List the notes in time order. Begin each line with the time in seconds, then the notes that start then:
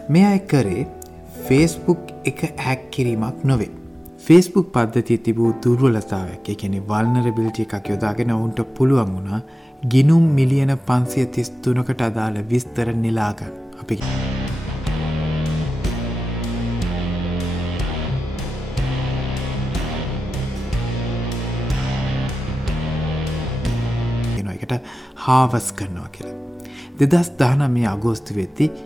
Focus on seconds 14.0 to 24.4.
Already playing: C1 C2
14.48 C1 C2, ride
14.68 C1 C2
14.87 D#1 D#2, kick, ride
15.46 ride
15.65 C1 C2
15.84 A#1 A#2, kick, snare, ride
16.44 ride
16.82 F1 F2, kick, ride
17.40 ride
17.79 D#1 D#2, kick, ride
18.09 C1 C2
18.38 C1 C2, ride
18.77 C1 C2, kick, ride
19.37 ride
19.55 C1 C2
19.75 D#1 D#2, kick, snare, ride
20.04 C1 C2
20.33 C1 C2, ride
20.55 snare
20.72 A#1 A#2, kick, ride
21.32 ride
21.70 C1 C2, kick, crash
22.29 C1 C2, ride
22.48 C1 C2
22.67 D#1 D#2, kick, ride
23.27 ride
23.45 C1 C2
23.65 A#1 A#2, kick, snare, ride
24.24 ride